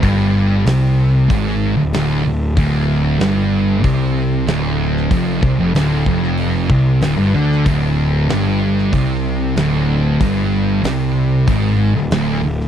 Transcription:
<<
  \new Staff \with { instrumentName = "Distorted electric guitar" } { \clef bass \time 4/4 \key d \minor \tempo 4 = 94 g,4 c4 gis,8. d,16 d,8 d,8 | d,4 g,4 c4 d,4 | f,8 c16 f,16 d,8 f,4 c8 d,16 g,16 d8 | d,4 g,4 c4 d,4 |
g,4 c4 gis,8. d,16 d,8 d,8 | }
  \new Staff \with { instrumentName = "Distorted electric guitar" } { \clef bass \time 4/4 \key d \minor g,4 c4 gis,8. d,16 d,8 d,8 | d,4 g,4 c4 d,4 | f,8 c16 f,16 d,8 f,4 c8 d,16 g,16 d8 | d,4 g,4 c4 d,4 |
g,4 c4 gis,8. d,16 d,8 d,8 | }
  \new Staff \with { instrumentName = "Picked electric bass" } { \clef bass \time 4/4 \key d \minor g,,4 c,4 gis,,8. d,,16 d,,8 d,,8 | d,,4 g,,4 c,4 d,,4 | f,,8 c,16 f,,16 d,,8 f,,4 c,8 d,,16 g,,16 d,8 | d,,4 g,,4 c,4 d,,4 |
g,,4 c,4 gis,,8. d,,16 d,,8 d,,8 | }
  \new DrumStaff \with { instrumentName = "Drums" } \drummode { \time 4/4 <hho bd>4 <hho sn>4 <hho bd>4 <hho sn>4 | <hho bd>4 <hho sn>4 <hho bd>4 <hho sn>8. sn16 | <hho bd>8 bd8 <hho sn>8 bd16 sn16 hho8 bd8 <hho sn>8. sn16 | <hho bd>4 <hho sn>8. sn16 <hho bd>4 <hho sn>4 |
<hho bd>4 <hho sn>4 <hho bd>4 <hho sn>8. sn16 | }
>>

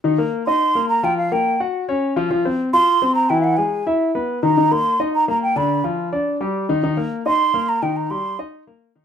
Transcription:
<<
  \new Staff \with { instrumentName = "Flute" } { \time 4/4 \key c \minor \tempo 4 = 212 r4. c'''4. bes''8 g''8 | f''8 g''4 r2 r8 | r4. c'''4. bes''8 g''16. f''32 | fis''8 gis''4 r2 bes''8~ |
bes''8 c'''4 r8 bes''8 bes''8 g''8 b''8~ | b''8 r2. r8 | r4. c'''4. bes''8 g''8 | bes''8 c'''4 r2 r8 | }
  \new Staff \with { instrumentName = "Grand piano" } { \time 4/4 \key c \minor <ees ees'>8 <bes bes'>4 <ees' ees''>4 <bes bes'>4 <f f'>8~ | <f f'>8 <bes bes'>4 <fis' fis''>4 <cis' cis''>4 <f f'>8 | <f f'>8 <c' c''>4 <f' f''>4 <c' c''>4 <e e'>8~ | <e e'>8 <gis gis'>4 <e' e''>4 <b b'>4 <ees ees'>8 |
<ees ees'>8 <bes bes'>4 <ees' ees''>4 <bes bes'>4 <d d'>8~ | <d d'>8 <f f'>4 <d' d''>4 <g g'>4 <ees ees'>8 | <ees ees'>8 <bes bes'>4 <ees' ees''>4 <bes bes'>4 <ees ees'>8~ | <ees ees'>8 <g g'>4 <ees' ees''>4 <bes bes'>4 <ees ees'>8 | }
>>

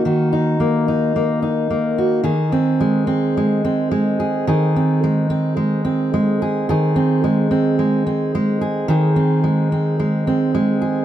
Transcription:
\new Staff \with { instrumentName = "Steel-string acoustic guitar" } { \time 4/4 \key aes \mixolydian \tempo 4 = 108 <ees bes ees' ges'>8 ees'8 bes8 ees'8 bes8 ees'8 bes8 ges'8 | <ees aes'>8 c'8 aes8 c'8 aes8 c'8 aes8 aes'8 | <ees aes'>8 c'8 aes8 c'8 aes8 c'8 aes8 aes'8 | <ees aes'>8 c'8 aes8 c'8 aes8 c'8 aes8 aes'8 |
<ees aes'>8 c'8 aes8 c'8 aes8 c'8 aes8 aes'8 | }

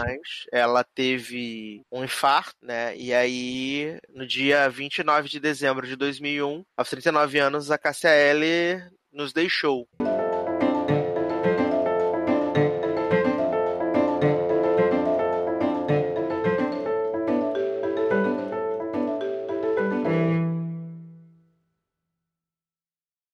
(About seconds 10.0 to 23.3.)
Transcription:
<<
  \new Staff \with { instrumentName = "Marimba" } { \time 3/4 \key c \major \tempo 4 = 108 e''16 r16 a''16 r16 d''16 a''16 a'16 r16 a'16 c''16 a'16 c''16 | e''16 r16 a''16 r16 d''16 a''16 a'16 r16 a'16 c''16 a'16 c''16 | e''16 r16 a''16 r16 d''16 a''16 a'16 r16 a'16 c''16 a'16 c''16 | e''16 r16 a''16 r16 d''16 a''16 a'16 r16 a'16 c''16 a'16 c''16 |
c''16 r8. b'16 e''16 g'16 r16 g'16 a'16 g'16 a'16 | c''16 r8. b'16 e''16 g'16 r16 g'16 a'16 g'16 a'16 | b'8 r2 r8 | r2. | }
  \new Staff \with { instrumentName = "Grand piano" } { \time 3/4 \key c \major r16 a'16 r16 e'16 d'16 r8. e'16 a'16 c''16 d'16 | r16 a'16 r16 e'16 d'16 r8. e'16 a'16 c''16 d'16 | r16 a'16 r16 e'16 d'16 r8. e'16 a'16 c''16 d'16 | r16 a'16 r16 e'16 d'16 r8. e'16 a'16 c''16 d'16 |
r16 a'16 r16 e'16 d'16 r8. e'16 a'16 b'16 d'16 | r16 a'16 r16 e'16 d'16 r8. e'16 a'16 b'16 d'16 | e'8 r2 r8 | r2. | }
  \new Staff \with { instrumentName = "Cello" } { \time 3/4 \key c \major r4 c'16 r16 d16 r8. f16 c'16 | r4 c'16 r16 d16 r8. f16 c'16 | r4 c'16 r16 d16 r8. f16 c'16 | r4 c'16 r16 d16 r8. f16 c'16 |
r4 b16 r4 r16 g16 b16 | r4 b16 r4 r16 g16 b16 | e8 r2 r8 | r2. | }
  \new Staff \with { instrumentName = "Bassoon" } { \clef bass \time 3/4 \key c \major f,2.~ | f,2. | f,2.~ | f,2. |
a,2.~ | a,2. | c,8 r2 r8 | r2. | }
>>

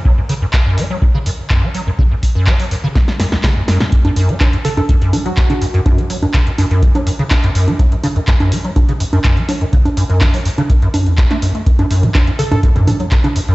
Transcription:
<<
  \new Staff \with { instrumentName = "Digital synth lead" } { \time 4/4 \key fis \minor \tempo 4 = 124 r1 | r1 | r4. a'16 a'16 r8. fis'4~ fis'16~ | fis'16 r2. r8. |
r1 | r1 | r4. a'16 a'16 r2 | }
  \new Staff \with { instrumentName = "Acid bass" } { \clef bass \time 4/4 \key fis \minor fis16 fis,16 cis16 fis,16 r16 fis,16 a16 fis16 fis,16 cis16 fis,16 r16 fis,16 a16 fis16 fis,16 | cis16 fis,16 r16 fis,16 a16 fis16 fis,16 cis16 fis,16 r16 fis,16 e,16 cis16 fis,16 fis,16 b,16 | fis,16 fis,16 fis,16 a16 fis16 fis,16 cis16 fis,16 fis,16 fis,16 a16 fis16 fis,16 cis16 fis,16 fis,16 | fis,16 a16 fis16 fis,16 cis16 fis,16 fis,16 fis,16 a16 fis16 fis,16 cis16 fis,16 fis,16 fis,16 a16 |
fis16 fis,16 cis16 fis,16 fis,16 fis,16 a16 fis16 fis,16 cis16 fis,16 fis,16 fis,16 a16 fis16 fis,16 | cis16 fis,16 fis,16 fis,16 a16 fis16 fis,16 cis16 fis,16 fis,16 fis,16 e,16 fis,,16 a16 fis,16 a16 | fis,16 fis,16 fis,16 a16 fis16 fis,16 cis16 fis,16 fis,16 fis,16 a16 fis16 fis,16 cis16 fis,16 fis,16 | }
  \new DrumStaff \with { instrumentName = "Drums" } \drummode { \time 4/4 bd8 hho8 <hc bd>8 hho8 bd8 hho8 <hc bd>8 hho8 | bd8 <hho bd>8 <hc bd>16 hho16 hho8 <bd sn>16 sn16 <hho sn>16 sn16 <hc hho bd sn>8 <hho sn>16 sn16 | <hh bd>16 <cgho hh>16 hho16 hh16 <hc cgho hh bd>16 hh16 hho16 <cgho hh>16 <hh bd>16 hh16 <cgho hho>16 hh16 <hc hh bd>16 <cgho hh>16 hho16 hh16 | <cgho hh bd>16 hh16 hho16 <cgho hh>16 <hc hh bd>16 hh16 <cgho hho>16 hh16 <hh bd>16 <cgho hh>16 hho16 hh16 <hc cgho hh bd>16 <hc hh>16 hho16 <cgho hh>16 |
<hh bd>16 hh16 <cgho hho>16 hh16 <hc hh bd>16 <cgho hh>16 hho16 hh16 <cgho hh bd>16 hh16 hho16 <cgho hh>16 <hc hh bd>16 hh16 <cgho hho>16 hh16 | <hh bd>16 <cgho hh>16 hho16 hh16 <hc cgho hh bd>16 hho16 hho16 <cgho hh>16 <hh bd>16 hh16 <cgho hho>16 hh16 <hc hh bd>16 <hc cgho hh>16 hho16 hh16 | <hh bd>16 <cgho hh>16 hho16 <hh toml>16 <hc cgho hh bd>16 hh16 hho16 <cgho hh toml>16 <hh bd>16 <hh toml>16 <cgho hho toml>16 hh16 <hc hh bd>16 <cgho hh>16 hho16 hh16 | }
>>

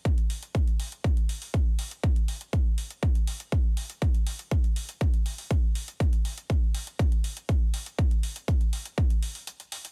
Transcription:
\new DrumStaff \with { instrumentName = "Drums" } \drummode { \time 4/4 \tempo 4 = 121 <hh bd>16 hh16 hho16 hh16 <hh bd>16 hh16 hho16 hh16 <hh bd>16 hh16 hho16 hho16 <hh bd>8 hho16 hh16 | <hh bd>16 hh16 hho16 hh16 <hh bd>8 hho16 hh16 <hh bd>16 hh16 hho16 hh16 <hh bd>8 hho16 hh16 | <hh bd>16 hh16 hho16 hh16 <hh bd>16 hh16 hho16 hh16 <hh bd>16 hh16 hho16 hho16 <hh bd>8 hho16 hh16 | <hh bd>16 hh16 hho16 hh16 <hh bd>8 hho16 hh16 <hh bd>16 hh16 hho16 hh16 <hh bd>8 hho16 hh16 |
<hh bd>16 hh16 hho16 hh16 <hh bd>16 hh16 hho16 hh16 <hh bd>16 hh16 hho16 hho16 hh16 hh16 hho16 hh16 | }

